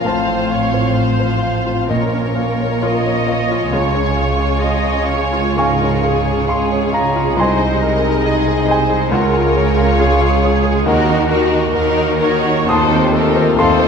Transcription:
Already playing: french horn section F3, violin section F4 F5
0.05 double bass section A1, grand piano A2 C5 F5 A5, cello section A2, french horn section C4, viola section C5, violin section C5
0.27 grand piano C4
0.50 viola section C#5, grand piano F5
0.74 grand piano C5
0.96 viola section C5, grand piano F5
1.20 grand piano C5
1.43 grand piano F5
1.67 grand piano F4
1.88 double bass section A#1, grand piano A#2 D#5, cello section A#2, timpani A#2, french horn section F3 C#4, violin section F4 A#4 C#5, viola section A#4
2.13 grand piano C#4
2.36 grand piano F5
2.60 grand piano C#5
2.81 grand piano F4 A#4 C#5 F5, viola section D#5
3.05 grand piano C#5
3.27 grand piano D#5 F5
3.52 grand piano F4
3.70 double bass section C#2, grand piano C#2 G#4 C#5 F5, cello section C#3, french horn section G#3, violin section G#4, viola section C#5
3.95 grand piano C#4
4.16 grand piano F5
4.38 grand piano C#5
4.60 viola section D#5, grand piano F5
4.83 grand piano C#5
5.08 viola section C#5, grand piano F5
5.33 grand piano F4
5.57 grand piano G#2 F5 G#5 C#6, viola section A#4
5.81 grand piano C#4
6.03 viola section G#4, grand piano F5
6.26 grand piano C#5
6.48 viola section G#4, grand piano F5 C6
6.71 grand piano C#5
6.93 grand piano F5 A#5
7.16 grand piano F4
7.37 grand piano C2 D#5 G#5 C6, double bass section C2, cello section C3, violin section D#4 D#5, french horn section D#4, viola section C5
7.59 grand piano D#4
7.81 viola section A#4, grand piano D#5
8.03 grand piano G#4
8.25 viola section G#4, grand piano D#5
8.48 grand piano G#4
8.68 viola section C5, grand piano D#5 G#5
8.90 grand piano G#4
9.11 double bass section C#2, grand piano C#2 F#5, cello section C#3, french horn section G#3 F4, violin section F4 G#4 C#5, viola section A#4
9.33 grand piano F4
9.55 grand piano C#5
9.77 grand piano F5
9.98 viola section G#4, grand piano G#4 C#5 F5
10.21 grand piano F5
10.43 grand piano C#5
10.65 grand piano G#4
10.85 double bass section D#2, grand piano D#2 A#4 D#5 F#5, cello section D#3, french horn section A#3 F#4, violin section D#4 F#4 A#4, viola section F#4
11.09 grand piano D#4
11.28 violin section D#4 F#4 A#4, grand piano A#4
11.52 grand piano D#5
11.72 double bass section D#2, cello section D#3, violin section D#4 F#4 A#4, grand piano A#4, viola section A#4
11.97 grand piano D#5
12.18 violin section A#4, grand piano A#4, viola section C#5
12.23 violin section D#4 F#4
12.44 grand piano F#4
12.66 grand piano D#2 A5 D#6, double bass section D#2, cello section D#3, french horn section A3 F4, violin section A4, viola section C5
12.70 violin section C4 F4, grand piano C6
12.90 grand piano C4
13.12 violin section C4 F4 A4, grand piano A4, viola section A#4
13.36 grand piano C5
13.56 double bass section D#2, cello section D#3, violin section C4 F4 A4, grand piano A4 C6, viola section C5
13.60 grand piano F5 A5
13.79 grand piano C5

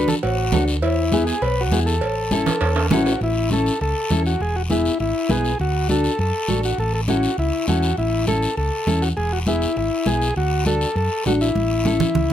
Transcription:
Already playing: fingered electric bass D2, nylon-string guitar D4 F#4 A4
0.08 transistor combo organ A4, low conga, short guiro
0.23 fingered electric bass A1, transistor combo organ F#4, cowbell, high conga, long guiro
0.52 fingered electric bass D2, nylon-string guitar D4 F#4 A4, high conga, low conga, low timbale, short guiro
0.68 short guiro
0.82 fingered electric bass E2, transistor combo organ E4, cowbell, high conga, long guiro
1.12 nylon-string guitar B3 E4 G#4, high conga, short guiro
1.27 transistor combo organ G#4, short guiro
1.42 fingered electric bass B1, transistor combo organ B4, cowbell, high conga, long guiro
1.61 transistor combo organ F#4
1.71 fingered electric bass E2, nylon-string guitar B3 E4 G#4, high conga, short guiro
1.86 transistor combo organ A4, short guiro
2.01 fingered electric bass A1, cowbell, high conga, long guiro
2.31 nylon-string guitar C#4 E4 A4, high conga, short guiro
2.46 low conga, high timbale, short guiro
2.61 fingered electric bass E2, cowbell, high conga, high timbale, long guiro
2.76 high timbale
2.91 fingered electric bass A1, nylon-string guitar C#4 E4 A4, transistor combo organ F#4, high conga, low conga, low timbale, short guiro
3.06 low timbale, short guiro
3.21 fingered electric bass A1, transistor combo organ E4, high conga, long guiro
3.51 nylon-string guitar C#4 E4 A4, transistor combo organ A4, high conga, short guiro
3.66 short guiro
3.81 fingered electric bass C#2, transistor combo organ A4, high conga, long guiro
4.11 fingered electric bass E2, nylon-string guitar C#4 E4 A4, high conga, short guiro
4.26 transistor combo organ F#4, short guiro
4.40 fingered electric bass E1, transistor combo organ G#4, high conga, long guiro
4.56 transistor combo organ F#4
4.69 nylon-string guitar B3 E4 G#4, transistor combo organ E4, high conga, short guiro
4.85 short guiro
5.00 fingered electric bass G#1, transistor combo organ E4, high conga, long guiro
5.29 fingered electric bass B1, nylon-string guitar B3 E4 B4, transistor combo organ G#4, high conga, short guiro
5.45 short guiro
5.59 fingered electric bass D2, transistor combo organ F#4, high conga, long guiro
5.89 nylon-string guitar D4 F#4 A4, transistor combo organ A4, high conga, short guiro
6.04 short guiro
6.19 fingered electric bass F#2, transistor combo organ A4, high conga, long guiro
6.48 fingered electric bass A1, nylon-string guitar D4 F#4 A4, high conga, short guiro
6.63 transistor combo organ F#4, short guiro
6.78 fingered electric bass A1, transistor combo organ A4, high conga, long guiro
6.95 transistor combo organ A4
7.08 nylon-string guitar C#4 E4 A4, transistor combo organ F#4, high conga, short guiro
7.23 short guiro
7.38 fingered electric bass C#2, transistor combo organ E4, high conga, long guiro
7.68 fingered electric bass E2, nylon-string guitar C#4 E4 A4, transistor combo organ F#4, high conga, short guiro
7.82 short guiro
7.97 fingered electric bass A1, transistor combo organ E4, high conga, long guiro
8.27 nylon-string guitar C#4 E4 A4, transistor combo organ A4, high conga, short guiro
8.42 short guiro
8.57 fingered electric bass C#2, transistor combo organ A4, high conga, long guiro
8.87 fingered electric bass E2, nylon-string guitar C#4 E4 A4, high conga, short guiro
9.02 transistor combo organ F#4, short guiro
9.17 fingered electric bass E1, transistor combo organ G#4, high conga, long guiro
9.33 transistor combo organ F#4
9.46 nylon-string guitar B3 E4 G#4, transistor combo organ E4, high conga, short guiro
9.62 short guiro
9.76 fingered electric bass G#1, transistor combo organ E4, high conga, long guiro
10.06 fingered electric bass B1, nylon-string guitar B3 E4 G#4, transistor combo organ G#4, high conga, short guiro
10.22 short guiro
10.36 fingered electric bass D2, transistor combo organ F#4, high conga, long guiro
10.66 nylon-string guitar D4 F#4 A4, transistor combo organ A4, high conga, short guiro
10.81 short guiro
10.96 fingered electric bass F#2, transistor combo organ A4, high conga, long guiro
11.26 fingered electric bass A1, nylon-string guitar D4 F#4 A4, transistor combo organ F#4, high conga, short guiro
11.41 transistor combo organ E4, short guiro
11.55 fingered electric bass A1, high conga, long guiro
11.85 nylon-string guitar C#4 E4 A4, high conga, short guiro
12.00 low conga, short guiro
12.15 fingered electric bass C#2, low conga, long guiro

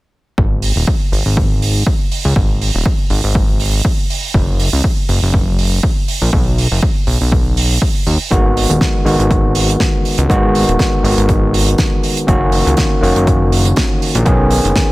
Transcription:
0.38 analog synth bass G#1, kick
0.62 open hi-hat
0.76 analog synth bass D#1
0.87 kick
1.12 analog synth bass G#1, open hi-hat
1.26 analog synth bass G#1
1.37 kick
1.62 open hi-hat
1.87 kick
2.11 open hi-hat
2.25 analog synth bass C#2
2.36 analog synth bass G#1, kick
2.62 open hi-hat
2.74 analog synth bass D#1
2.86 kick
3.10 analog synth bass G#1, open hi-hat
3.24 analog synth bass G#1
3.35 kick
3.60 open hi-hat
3.85 kick
4.10 open hi-hat
4.34 analog synth bass F#1, kick
4.59 open hi-hat
4.73 analog synth bass C#2
4.84 kick
5.09 analog synth bass F#1, open hi-hat
5.23 analog synth bass F#1
5.34 kick
5.58 open hi-hat
5.83 kick
6.08 open hi-hat
6.22 analog synth bass A#1
6.33 analog synth bass B1, kick
6.58 open hi-hat
6.71 analog synth bass F#1
6.83 kick
7.07 analog synth bass B1, open hi-hat
7.21 analog synth bass B1
7.32 kick
7.57 open hi-hat
7.82 kick
8.06 analog synth bass D#2, open hi-hat
8.31 analog synth bass G#1, tine electric piano D#3 G#3 B3 F#4, kick, closed hi-hat
8.57 open hi-hat
8.70 analog synth bass D#1, closed hi-hat
8.81 kick, snare, closed hi-hat
9.04 analog synth bass G#1, tine electric piano D#3 G#3 B3 F#4, open hi-hat
9.19 analog synth bass G#1, closed hi-hat
9.31 kick, closed hi-hat
9.55 open hi-hat
9.69 closed hi-hat
9.80 kick, snare, closed hi-hat
10.05 open hi-hat
10.18 analog synth bass C#2, closed hi-hat
10.29 analog synth bass G#1, tine electric piano D#3 G#3 B3 F#4, kick, closed hi-hat
10.55 open hi-hat
10.68 analog synth bass D#1, closed hi-hat
10.79 kick, snare, closed hi-hat
11.03 analog synth bass G#1, tine electric piano D#3 G#3 B3 F#4, open hi-hat
11.17 analog synth bass G#1, closed hi-hat
11.29 kick, closed hi-hat
11.54 open hi-hat
11.68 closed hi-hat
11.78 kick, snare, closed hi-hat
12.03 open hi-hat
12.17 closed hi-hat
12.27 analog synth bass F#1, tine electric piano D#3 A#3 C#4 F#4, kick, closed hi-hat
12.52 open hi-hat
12.66 analog synth bass C#2, closed hi-hat
12.77 kick, snare, closed hi-hat
13.01 analog synth bass F#1, tine electric piano D#3 A#3 C#4 F#4, open hi-hat
13.16 analog synth bass F#1, closed hi-hat
13.27 kick, closed hi-hat
13.52 open hi-hat
13.65 closed hi-hat
13.76 kick, snare, closed hi-hat
14.02 open hi-hat
14.15 analog synth bass A#1, closed hi-hat
14.25 analog synth bass B1, tine electric piano D#3 B3 C#4 G#4, kick, closed hi-hat
14.51 open hi-hat
14.65 analog synth bass F#1, closed hi-hat
14.76 kick, snare, closed hi-hat

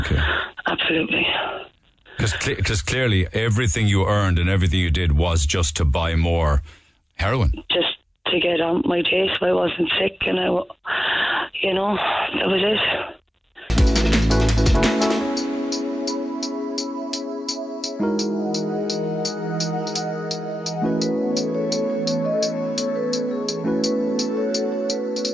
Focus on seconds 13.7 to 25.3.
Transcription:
13.76 detuned saw bass A1, tine electric piano A3 C#4 E4 F#4 B4, kick, closed hi-hat, ride
13.87 closed hi-hat, tambourine
13.96 snare, closed hi-hat, tambourine
14.04 snare
14.13 snare, closed hi-hat, ride
14.22 tambourine
14.30 tine electric piano A3 C#4 E4 F#4 B4, closed hi-hat, open hi-hat, tambourine
14.40 snare, closed hi-hat
14.49 snare, closed hi-hat, ride
14.56 tine electric piano A3 C#4 E4 F#4 B4, tambourine
14.66 detuned saw bass F#1, kick, snare, closed hi-hat, tambourine
14.74 tine electric piano A3 C#4 E4 F#4 B4, closed hi-hat
14.83 snare, closed hi-hat, ride
15.00 tine electric piano A3 C#4 E4 F#4 A4, snare, closed hi-hat, tambourine
15.10 snare, closed hi-hat
15.17 tine electric piano B3 C#4 E4 G#4 C#5, analog synth pad G#4 C#5 E5 B5
15.37 tambourine
15.72 tambourine
16.07 tambourine
16.43 tambourine
16.78 tambourine
17.13 open hi-hat, tambourine
17.49 tambourine
17.84 tambourine
17.99 analog synth pad E3 A#4 D#5 F#5, tine electric piano G#3 D#4 E4 F#4 A#4
18.19 tambourine
18.54 tambourine
18.90 tambourine
19.25 tambourine
19.60 tambourine
19.87 tambourine
19.95 open hi-hat, tambourine
20.31 tambourine
20.66 tambourine
20.82 tine electric piano A3 C#4 E4 F#4 B4, analog synth pad B3 A4 C#5
21.01 vibraphone B4, tambourine
21.37 tambourine
21.55 vibraphone C#5
21.72 tambourine
21.90 vibraphone C#5
22.07 tambourine
22.25 vibraphone D#5
22.43 vibraphone C#5, tambourine
22.78 vibraphone C#5, open hi-hat, tambourine
22.96 vibraphone B4
23.13 tambourine
23.31 vibraphone G#4
23.48 tambourine
23.64 tine electric piano A3 C#4 E4 F#4 B4, analog synth pad F#4 A4
23.84 vibraphone B4, tambourine
24.19 tambourine
24.37 vibraphone C#5
24.54 tambourine
24.72 vibraphone C#5
24.90 vibraphone B4, tambourine
25.16 tambourine
25.25 tambourine

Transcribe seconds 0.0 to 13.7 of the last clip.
Okay. Absolutely. Because clearly everything you earned and everything you did was just to buy more heroin. Just to get on my day so I wasn't sick and I, you know, that was it.